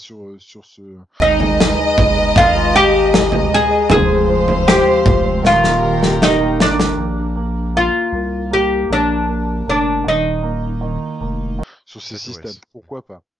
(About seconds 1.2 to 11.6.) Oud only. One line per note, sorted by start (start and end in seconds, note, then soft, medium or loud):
1.22 2.37 D#4 medium
2.38 2.75 F4 loud
2.76 3.54 G4 loud
3.54 3.89 G#4 loud
3.91 4.67 G#4 loud
4.68 5.46 G4 medium
5.46 6.24 F4 medium
6.23 6.76 D#4 medium
6.62 7.72 D4 medium
7.77 8.53 F4 medium
8.53 8.92 G4 medium
8.93 9.68 D4 medium
9.70 10.08 D4 medium
10.08 11.64 D#4 medium